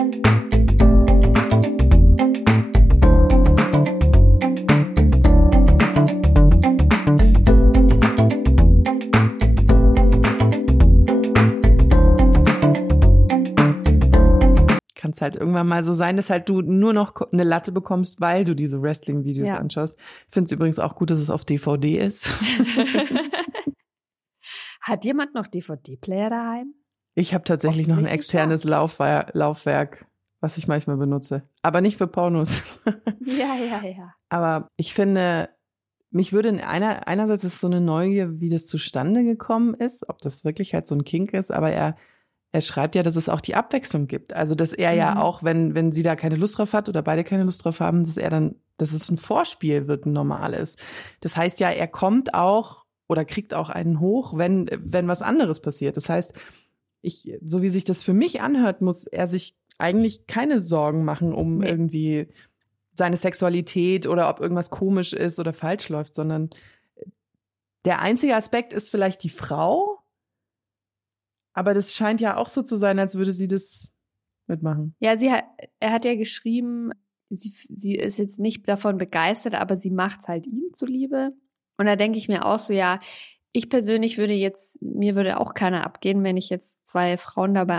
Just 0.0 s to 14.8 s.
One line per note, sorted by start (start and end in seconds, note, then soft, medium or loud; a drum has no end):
0.00 0.76 A3 medium
0.00 0.76 C4 medium
0.00 0.77 G4 medium
0.00 0.77 B4 medium
0.13 closed hi-hat medium
0.25 0.38 A2 medium
0.25 snare loud
0.25 clap medium
0.25 closed hi-hat medium
0.52 0.66 A1 medium
0.52 0.63 A3 medium
0.52 closed hi-hat medium
0.68 0.78 G1 medium
0.68 closed hi-hat soft
0.80 1.04 A1 loud
0.80 2.98 A3 medium
0.80 0.91 A3 medium
0.80 2.99 C4 medium
0.80 2.99 G4 medium
0.80 2.99 D5 medium
0.80 kick loud
0.80 closed hi-hat medium
1.08 1.19 C4 medium
1.08 kick loud
1.08 closed hi-hat medium
1.23 1.34 A1 medium
1.23 muted clean electric guitar stroke soft
1.23 closed hi-hat soft
1.36 1.42 A2 soft
1.36 muted clean electric guitar stroke soft
1.36 snare loud
1.36 clap medium
1.36 closed hi-hat medium
1.51 1.62 A2 medium
1.51 1.60 E4 medium
1.51 closed hi-hat soft
1.64 1.74 D4 medium
1.64 closed hi-hat medium
1.79 1.90 C2 medium
1.79 closed hi-hat soft
1.91 2.15 E2 medium
1.91 kick loud
1.91 closed hi-hat medium
2.19 2.30 C4 medium
2.19 closed hi-hat medium
2.35 closed hi-hat medium
2.47 2.60 A2 loud
2.47 snare loud
2.47 clap medium
2.47 closed hi-hat medium
2.75 2.88 A1 medium
2.75 2.86 A3 medium
2.75 kick loud
2.75 closed hi-hat medium
2.90 3.01 C2 medium
2.90 closed hi-hat soft
3.02 3.26 D2 loud
3.02 5.20 F#3 medium
3.02 3.14 A3 medium
3.02 5.21 D4 medium
3.02 5.21 E4 medium
3.02 5.21 C5 medium
3.02 kick loud
3.02 closed hi-hat medium
3.30 3.42 C4 medium
3.30 kick medium
3.30 closed hi-hat medium
3.46 3.56 D2 loud
3.46 muted clean electric guitar stroke soft
3.46 closed hi-hat soft
3.58 3.64 D3 soft
3.58 muted clean electric guitar stroke soft
3.58 snare loud
3.58 clap medium
3.58 closed hi-hat medium
3.73 3.84 D3 medium
3.73 3.82 E4 medium
3.73 closed hi-hat soft
3.86 3.97 D4 medium
3.86 closed hi-hat medium
4.01 4.11 D2 medium
4.01 closed hi-hat soft
4.13 4.37 F#2 medium
4.13 kick loud
4.13 closed hi-hat medium
4.41 4.53 C4 medium
4.41 closed hi-hat medium
4.57 closed hi-hat medium
4.69 4.82 D3 loud
4.69 snare loud
4.69 clap medium
4.69 closed hi-hat medium
4.97 5.10 D2 medium
4.97 5.08 A3 medium
4.97 closed hi-hat medium
5.12 5.23 C2 medium
5.12 closed hi-hat soft
5.24 5.48 D2 medium
5.24 7.43 F#3 medium
5.24 5.36 A3 medium
5.24 7.43 D4 medium
5.24 7.43 E4 medium
5.24 7.43 D5 medium
5.24 kick loud
5.24 closed hi-hat medium
5.52 5.64 C4 medium
5.52 kick medium
5.52 closed hi-hat medium
5.68 5.78 D2 loud
5.68 muted clean electric guitar stroke soft
5.68 closed hi-hat soft
5.80 5.87 D3 soft
5.80 muted clean electric guitar stroke soft
5.80 snare loud
5.80 clap medium
5.80 closed hi-hat medium
5.96 6.06 D3 loud
5.96 6.05 E4 medium
6.08 6.19 D4 medium
6.08 closed hi-hat medium
6.24 6.34 D2 medium
6.24 closed hi-hat soft
6.36 6.49 D3 loud
6.36 kick loud
6.36 closed hi-hat medium
6.51 6.62 E2 medium
6.51 closed hi-hat soft
6.64 6.74 C4 medium
6.64 closed hi-hat medium
6.79 6.89 D2 medium
6.79 closed hi-hat medium
6.91 snare loud
6.91 clap medium
6.91 closed hi-hat medium
7.07 7.17 D3 loud
7.19 7.30 A3 medium
7.19 kick loud
7.19 open hi-hat medium
7.35 7.48 G1 medium
7.35 closed hi-hat soft
7.47 7.70 A1 loud
7.47 9.65 A3 medium
7.47 7.58 A3 medium
7.47 9.65 C4 medium
7.47 9.66 G4 medium
7.47 9.66 B4 medium
7.47 kick loud
7.47 closed hi-hat medium
7.74 7.86 C4 medium
7.74 kick medium
7.74 closed hi-hat medium
7.90 8.01 A1 medium
7.90 muted clean electric guitar stroke soft
7.90 closed hi-hat soft
8.03 8.09 A2 soft
8.03 muted clean electric guitar stroke soft
8.03 snare loud
8.03 clap medium
8.03 closed hi-hat medium
8.18 8.28 A2 medium
8.18 8.27 E4 medium
8.18 closed hi-hat soft
8.30 8.41 D4 medium
8.30 closed hi-hat medium
8.45 8.56 C2 medium
8.45 closed hi-hat soft
8.58 8.81 E2 loud
8.58 kick loud
8.58 closed hi-hat medium
8.86 8.97 C4 medium
8.86 closed hi-hat medium
9.01 closed hi-hat medium
9.13 9.27 A2 loud
9.13 snare loud
9.13 clap medium
9.13 closed hi-hat medium
9.41 9.55 A1 medium
9.41 9.52 A3 medium
9.41 closed hi-hat medium
9.57 9.67 G1 medium
9.57 closed hi-hat soft
9.69 9.93 A1 loud
9.69 11.05 A3 medium
9.69 9.80 A3 medium
9.69 11.05 C4 medium
9.69 11.06 G4 medium
9.69 11.06 B4 medium
9.69 kick loud
9.69 closed hi-hat medium
9.97 10.08 C4 medium
9.97 kick medium
9.97 closed hi-hat medium
10.12 10.23 A1 medium
10.12 muted clean electric guitar stroke soft
10.12 closed hi-hat medium
10.24 10.31 A2 medium
10.24 muted clean electric guitar stroke soft
10.24 snare loud
10.24 clap medium
10.24 closed hi-hat medium
10.40 10.51 A2 medium
10.40 10.49 E4 medium
10.40 closed hi-hat soft
10.52 10.63 D4 medium
10.52 closed hi-hat medium
10.68 10.78 C2 medium
10.68 closed hi-hat soft
10.80 11.04 E2 medium
10.80 kick loud
10.80 closed hi-hat medium
11.08 11.91 A3 medium
11.08 11.19 C4 medium
11.08 11.91 C4 soft
11.08 11.92 G4 soft
11.08 11.92 B4 medium
11.08 closed hi-hat medium
11.24 closed hi-hat medium
11.36 11.49 A2 loud
11.36 snare loud
11.36 clap medium
11.36 closed hi-hat medium
11.64 11.77 A1 medium
11.64 11.75 A3 medium
11.64 kick medium
11.64 closed hi-hat medium
11.79 11.89 C2 medium
11.79 closed hi-hat soft
11.91 12.15 D2 loud
11.91 14.10 F#3 medium
11.91 12.02 A3 medium
11.91 14.10 D4 medium
11.91 14.10 E4 medium
11.91 14.10 C5 medium
11.91 kick loud
11.91 closed hi-hat medium
12.19 12.30 C4 medium
12.19 kick medium
12.19 closed hi-hat medium
12.35 12.45 D2 loud
12.35 muted clean electric guitar stroke soft
12.35 closed hi-hat medium
12.47 12.53 D3 soft
12.47 muted clean electric guitar stroke soft
12.47 snare loud
12.47 clap medium
12.47 closed hi-hat medium
12.62 12.73 D3 loud
12.62 12.71 E4 medium
12.62 closed hi-hat soft
12.75 12.86 D4 medium
12.75 closed hi-hat medium
12.90 13.00 D2 medium
12.90 closed hi-hat soft
13.02 13.26 F#2 medium
13.02 kick loud
13.02 closed hi-hat medium
13.30 13.41 C4 medium
13.30 closed hi-hat medium
13.45 closed hi-hat medium
13.58 13.71 D3 loud
13.58 snare loud
13.58 clap medium
13.58 closed hi-hat medium
13.86 13.99 D2 medium
13.86 13.97 A3 medium
13.86 closed hi-hat medium
14.01 14.15 C2 medium
14.01 closed hi-hat soft
14.13 14.37 D2 medium
14.13 14.79 F#3 medium
14.13 14.25 A3 medium
14.13 14.79 D4 medium
14.13 14.79 E4 medium
14.13 14.79 C5 medium
14.13 kick loud
14.13 closed hi-hat medium
14.41 14.52 C4 medium
14.41 kick loud
14.41 closed hi-hat medium
14.57 14.67 D2 loud
14.57 muted clean electric guitar stroke soft
14.57 closed hi-hat soft
14.69 14.75 D3 soft
14.69 muted clean electric guitar stroke soft
14.69 snare loud
14.69 clap medium
14.69 closed hi-hat medium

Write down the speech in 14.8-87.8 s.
kann es halt irgendwann mal so sein, dass halt du nur noch eine Latte bekommst, weil du diese Wrestling-Videos Ja. anschaust. Ich finde es übrigens auch gut, dass es auf DVD ist. Hat jemand noch DVD-Player daheim? Ich habe tatsächlich noch ein externes Laufwer Laufwerk, was ich manchmal benutze. Aber nicht für Pornos. Ja, ja, ja. Aber ich finde, mich würde in einer, einerseits ist so eine Neugier, wie das zustande gekommen ist, ob das wirklich halt so ein Kink ist, aber er, er schreibt ja, dass es auch die Abwechslung gibt. Also, dass er ja Mhm. auch, wenn, wenn sie da keine Lust drauf hat oder beide keine Lust drauf haben, dass er dann, dass es ein Vorspiel wird, ein normales. Das heißt ja, er kommt auch oder kriegt auch einen hoch, wenn, wenn was anderes passiert. Das heißt, ich, so wie sich das für mich anhört, muss er sich eigentlich keine Sorgen machen, um Nee. irgendwie seine Sexualität oder ob irgendwas komisch ist oder falsch läuft, sondern der einzige Aspekt ist vielleicht die Frau, aber das scheint ja auch so zu sein, als würde sie das mitmachen. Ja, sie hat, er hat ja geschrieben, sie, sie ist jetzt nicht davon begeistert, aber sie macht's halt ihm zuliebe. Und da denke ich mir auch so, ja, ich persönlich würde jetzt, mir würde auch keiner abgehen, wenn ich jetzt zwei Frauen dabei